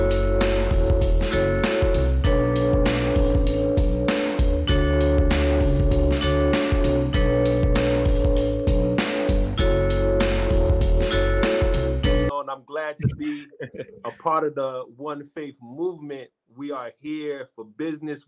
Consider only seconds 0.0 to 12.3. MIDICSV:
0, 0, Header, 1, 4, 480
1, 0, Start_track
1, 0, Key_signature, 2, "minor"
1, 0, Tempo, 612245
1, 1759, Time_signature, 4, 2, 24, 8
1, 9638, End_track
2, 0, Start_track
2, 0, Title_t, "Vibraphone"
2, 0, Program_c, 0, 11
2, 0, Note_on_c, 0, 64, 95
2, 0, Note_on_c, 0, 66, 92
2, 0, Note_on_c, 0, 69, 86
2, 0, Note_on_c, 0, 73, 107
2, 958, Note_off_c, 0, 64, 0
2, 961, Note_off_c, 0, 66, 0
2, 965, Note_off_c, 0, 69, 0
2, 969, Note_off_c, 0, 73, 0
2, 1027, Note_on_c, 0, 64, 91
2, 1034, Note_on_c, 0, 66, 87
2, 1041, Note_on_c, 0, 69, 86
2, 1048, Note_on_c, 0, 73, 104
2, 1601, Note_off_c, 0, 64, 0
2, 1604, Note_off_c, 0, 66, 0
2, 1608, Note_off_c, 0, 69, 0
2, 1611, Note_off_c, 0, 73, 0
2, 1754, Note_on_c, 0, 62, 92
2, 1761, Note_on_c, 0, 69, 88
2, 1768, Note_on_c, 0, 71, 91
2, 1775, Note_on_c, 0, 73, 107
2, 3542, Note_off_c, 0, 62, 0
2, 3545, Note_off_c, 0, 69, 0
2, 3549, Note_off_c, 0, 71, 0
2, 3552, Note_off_c, 0, 73, 0
2, 3666, Note_on_c, 0, 62, 99
2, 3673, Note_on_c, 0, 66, 91
2, 3680, Note_on_c, 0, 69, 92
2, 3687, Note_on_c, 0, 73, 107
2, 4798, Note_off_c, 0, 62, 0
2, 4801, Note_off_c, 0, 66, 0
2, 4805, Note_off_c, 0, 69, 0
2, 4808, Note_off_c, 0, 73, 0
2, 4871, Note_on_c, 0, 62, 91
2, 4878, Note_on_c, 0, 66, 85
2, 4885, Note_on_c, 0, 69, 84
2, 4892, Note_on_c, 0, 73, 104
2, 5443, Note_off_c, 0, 62, 0
2, 5446, Note_off_c, 0, 66, 0
2, 5450, Note_off_c, 0, 69, 0
2, 5453, Note_off_c, 0, 73, 0
2, 5590, Note_on_c, 0, 62, 87
2, 5597, Note_on_c, 0, 69, 91
2, 5604, Note_on_c, 0, 71, 89
2, 5611, Note_on_c, 0, 73, 108
2, 7380, Note_off_c, 0, 62, 0
2, 7383, Note_off_c, 0, 69, 0
2, 7387, Note_off_c, 0, 71, 0
2, 7390, Note_off_c, 0, 73, 0
2, 7508, Note_on_c, 0, 64, 96
2, 7515, Note_on_c, 0, 66, 91
2, 7522, Note_on_c, 0, 69, 86
2, 7529, Note_on_c, 0, 73, 108
2, 8638, Note_off_c, 0, 64, 0
2, 8642, Note_off_c, 0, 66, 0
2, 8645, Note_off_c, 0, 69, 0
2, 8649, Note_off_c, 0, 73, 0
2, 8708, Note_on_c, 0, 64, 88
2, 8715, Note_on_c, 0, 66, 87
2, 8722, Note_on_c, 0, 69, 90
2, 8729, Note_on_c, 0, 73, 105
2, 9281, Note_off_c, 0, 64, 0
2, 9285, Note_off_c, 0, 66, 0
2, 9288, Note_off_c, 0, 69, 0
2, 9292, Note_off_c, 0, 73, 0
2, 9435, Note_on_c, 0, 62, 90
2, 9442, Note_on_c, 0, 69, 83
2, 9449, Note_on_c, 0, 71, 94
2, 9456, Note_on_c, 0, 73, 102
2, 9638, Note_off_c, 0, 62, 0
2, 9638, Note_off_c, 0, 69, 0
2, 9638, Note_off_c, 0, 71, 0
2, 9638, Note_off_c, 0, 73, 0
2, 9638, End_track
3, 0, Start_track
3, 0, Title_t, "Upright bass"
3, 0, Program_c, 1, 32
3, 0, Note_on_c, 1, 30, 99
3, 530, Note_off_c, 1, 30, 0
3, 560, Note_on_c, 1, 28, 86
3, 947, Note_off_c, 1, 28, 0
3, 1046, Note_on_c, 1, 30, 88
3, 1237, Note_off_c, 1, 30, 0
3, 1526, Note_on_c, 1, 36, 84
3, 1717, Note_off_c, 1, 36, 0
3, 1764, Note_on_c, 1, 35, 105
3, 2450, Note_off_c, 1, 35, 0
3, 2481, Note_on_c, 1, 33, 88
3, 2867, Note_off_c, 1, 33, 0
3, 2961, Note_on_c, 1, 35, 85
3, 3154, Note_off_c, 1, 35, 0
3, 3445, Note_on_c, 1, 39, 89
3, 3636, Note_off_c, 1, 39, 0
3, 3683, Note_on_c, 1, 38, 97
3, 4370, Note_off_c, 1, 38, 0
3, 4401, Note_on_c, 1, 37, 86
3, 4787, Note_off_c, 1, 37, 0
3, 4886, Note_on_c, 1, 38, 89
3, 5077, Note_off_c, 1, 38, 0
3, 5366, Note_on_c, 1, 36, 91
3, 5557, Note_off_c, 1, 36, 0
3, 5603, Note_on_c, 1, 35, 108
3, 6321, Note_off_c, 1, 35, 0
3, 6321, Note_on_c, 1, 33, 87
3, 6707, Note_off_c, 1, 33, 0
3, 6801, Note_on_c, 1, 35, 93
3, 6994, Note_off_c, 1, 35, 0
3, 7285, Note_on_c, 1, 31, 87
3, 7476, Note_off_c, 1, 31, 0
3, 7523, Note_on_c, 1, 30, 97
3, 8210, Note_off_c, 1, 30, 0
3, 8241, Note_on_c, 1, 28, 86
3, 8627, Note_off_c, 1, 28, 0
3, 8727, Note_on_c, 1, 30, 84
3, 8917, Note_off_c, 1, 30, 0
3, 9206, Note_on_c, 1, 36, 86
3, 9397, Note_off_c, 1, 36, 0
3, 9443, Note_on_c, 1, 35, 106
3, 9638, Note_off_c, 1, 35, 0
3, 9638, End_track
4, 0, Start_track
4, 0, Title_t, "Drums"
4, 84, Note_on_c, 9, 42, 67
4, 163, Note_off_c, 9, 42, 0
4, 319, Note_on_c, 9, 42, 84
4, 322, Note_on_c, 9, 38, 110
4, 397, Note_off_c, 9, 42, 0
4, 400, Note_off_c, 9, 38, 0
4, 555, Note_on_c, 9, 46, 50
4, 558, Note_on_c, 9, 36, 88
4, 634, Note_off_c, 9, 46, 0
4, 636, Note_off_c, 9, 36, 0
4, 705, Note_on_c, 9, 36, 98
4, 784, Note_off_c, 9, 36, 0
4, 796, Note_on_c, 9, 36, 90
4, 799, Note_on_c, 9, 42, 93
4, 874, Note_off_c, 9, 36, 0
4, 877, Note_off_c, 9, 42, 0
4, 949, Note_on_c, 9, 38, 37
4, 1027, Note_off_c, 9, 38, 0
4, 1042, Note_on_c, 9, 42, 76
4, 1120, Note_off_c, 9, 42, 0
4, 1282, Note_on_c, 9, 38, 114
4, 1282, Note_on_c, 9, 42, 77
4, 1361, Note_off_c, 9, 38, 0
4, 1361, Note_off_c, 9, 42, 0
4, 1429, Note_on_c, 9, 36, 89
4, 1507, Note_off_c, 9, 36, 0
4, 1524, Note_on_c, 9, 42, 76
4, 1602, Note_off_c, 9, 42, 0
4, 1760, Note_on_c, 9, 36, 115
4, 1761, Note_on_c, 9, 42, 87
4, 1838, Note_off_c, 9, 36, 0
4, 1839, Note_off_c, 9, 42, 0
4, 2005, Note_on_c, 9, 42, 65
4, 2084, Note_off_c, 9, 42, 0
4, 2144, Note_on_c, 9, 36, 96
4, 2222, Note_off_c, 9, 36, 0
4, 2239, Note_on_c, 9, 42, 84
4, 2242, Note_on_c, 9, 38, 113
4, 2317, Note_off_c, 9, 42, 0
4, 2320, Note_off_c, 9, 38, 0
4, 2476, Note_on_c, 9, 46, 51
4, 2478, Note_on_c, 9, 36, 91
4, 2554, Note_off_c, 9, 46, 0
4, 2556, Note_off_c, 9, 36, 0
4, 2625, Note_on_c, 9, 36, 96
4, 2704, Note_off_c, 9, 36, 0
4, 2718, Note_on_c, 9, 42, 92
4, 2796, Note_off_c, 9, 42, 0
4, 2958, Note_on_c, 9, 36, 93
4, 2960, Note_on_c, 9, 42, 74
4, 3036, Note_off_c, 9, 36, 0
4, 3039, Note_off_c, 9, 42, 0
4, 3202, Note_on_c, 9, 38, 119
4, 3202, Note_on_c, 9, 42, 78
4, 3280, Note_off_c, 9, 38, 0
4, 3280, Note_off_c, 9, 42, 0
4, 3442, Note_on_c, 9, 36, 83
4, 3443, Note_on_c, 9, 42, 78
4, 3520, Note_off_c, 9, 36, 0
4, 3521, Note_off_c, 9, 42, 0
4, 3680, Note_on_c, 9, 36, 111
4, 3680, Note_on_c, 9, 42, 81
4, 3758, Note_off_c, 9, 36, 0
4, 3758, Note_off_c, 9, 42, 0
4, 3925, Note_on_c, 9, 42, 68
4, 4003, Note_off_c, 9, 42, 0
4, 4063, Note_on_c, 9, 36, 96
4, 4142, Note_off_c, 9, 36, 0
4, 4159, Note_on_c, 9, 42, 85
4, 4162, Note_on_c, 9, 38, 112
4, 4237, Note_off_c, 9, 42, 0
4, 4240, Note_off_c, 9, 38, 0
4, 4395, Note_on_c, 9, 46, 51
4, 4398, Note_on_c, 9, 36, 88
4, 4474, Note_off_c, 9, 46, 0
4, 4476, Note_off_c, 9, 36, 0
4, 4545, Note_on_c, 9, 36, 97
4, 4624, Note_off_c, 9, 36, 0
4, 4636, Note_on_c, 9, 36, 86
4, 4639, Note_on_c, 9, 42, 91
4, 4715, Note_off_c, 9, 36, 0
4, 4717, Note_off_c, 9, 42, 0
4, 4788, Note_on_c, 9, 38, 35
4, 4866, Note_off_c, 9, 38, 0
4, 4881, Note_on_c, 9, 42, 75
4, 4960, Note_off_c, 9, 42, 0
4, 5122, Note_on_c, 9, 38, 120
4, 5122, Note_on_c, 9, 42, 77
4, 5201, Note_off_c, 9, 38, 0
4, 5201, Note_off_c, 9, 42, 0
4, 5269, Note_on_c, 9, 36, 90
4, 5347, Note_off_c, 9, 36, 0
4, 5363, Note_on_c, 9, 42, 79
4, 5442, Note_off_c, 9, 42, 0
4, 5600, Note_on_c, 9, 36, 116
4, 5600, Note_on_c, 9, 42, 85
4, 5678, Note_off_c, 9, 36, 0
4, 5679, Note_off_c, 9, 42, 0
4, 5844, Note_on_c, 9, 42, 68
4, 5923, Note_off_c, 9, 42, 0
4, 5984, Note_on_c, 9, 36, 97
4, 6062, Note_off_c, 9, 36, 0
4, 6079, Note_on_c, 9, 42, 83
4, 6082, Note_on_c, 9, 38, 111
4, 6157, Note_off_c, 9, 42, 0
4, 6160, Note_off_c, 9, 38, 0
4, 6315, Note_on_c, 9, 46, 50
4, 6318, Note_on_c, 9, 36, 91
4, 6394, Note_off_c, 9, 46, 0
4, 6396, Note_off_c, 9, 36, 0
4, 6465, Note_on_c, 9, 36, 96
4, 6544, Note_off_c, 9, 36, 0
4, 6558, Note_on_c, 9, 42, 92
4, 6637, Note_off_c, 9, 42, 0
4, 6798, Note_on_c, 9, 36, 96
4, 6801, Note_on_c, 9, 42, 76
4, 6877, Note_off_c, 9, 36, 0
4, 6880, Note_off_c, 9, 42, 0
4, 7042, Note_on_c, 9, 38, 119
4, 7042, Note_on_c, 9, 42, 78
4, 7120, Note_off_c, 9, 38, 0
4, 7120, Note_off_c, 9, 42, 0
4, 7282, Note_on_c, 9, 36, 85
4, 7284, Note_on_c, 9, 42, 81
4, 7361, Note_off_c, 9, 36, 0
4, 7362, Note_off_c, 9, 42, 0
4, 7520, Note_on_c, 9, 36, 113
4, 7520, Note_on_c, 9, 42, 81
4, 7599, Note_off_c, 9, 36, 0
4, 7599, Note_off_c, 9, 42, 0
4, 7764, Note_on_c, 9, 42, 66
4, 7842, Note_off_c, 9, 42, 0
4, 7998, Note_on_c, 9, 42, 85
4, 8001, Note_on_c, 9, 38, 111
4, 8077, Note_off_c, 9, 42, 0
4, 8080, Note_off_c, 9, 38, 0
4, 8235, Note_on_c, 9, 46, 53
4, 8238, Note_on_c, 9, 36, 88
4, 8313, Note_off_c, 9, 46, 0
4, 8316, Note_off_c, 9, 36, 0
4, 8385, Note_on_c, 9, 36, 100
4, 8464, Note_off_c, 9, 36, 0
4, 8476, Note_on_c, 9, 36, 90
4, 8479, Note_on_c, 9, 42, 93
4, 8555, Note_off_c, 9, 36, 0
4, 8557, Note_off_c, 9, 42, 0
4, 8628, Note_on_c, 9, 38, 36
4, 8706, Note_off_c, 9, 38, 0
4, 8721, Note_on_c, 9, 42, 74
4, 8799, Note_off_c, 9, 42, 0
4, 8962, Note_on_c, 9, 38, 116
4, 8962, Note_on_c, 9, 42, 77
4, 9040, Note_off_c, 9, 38, 0
4, 9041, Note_off_c, 9, 42, 0
4, 9109, Note_on_c, 9, 36, 90
4, 9187, Note_off_c, 9, 36, 0
4, 9203, Note_on_c, 9, 42, 78
4, 9282, Note_off_c, 9, 42, 0
4, 9440, Note_on_c, 9, 36, 112
4, 9440, Note_on_c, 9, 42, 85
4, 9519, Note_off_c, 9, 36, 0
4, 9519, Note_off_c, 9, 42, 0
4, 9638, End_track
0, 0, End_of_file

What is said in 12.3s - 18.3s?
on. I'm glad to be a part of the One Faith movement. We are here for business.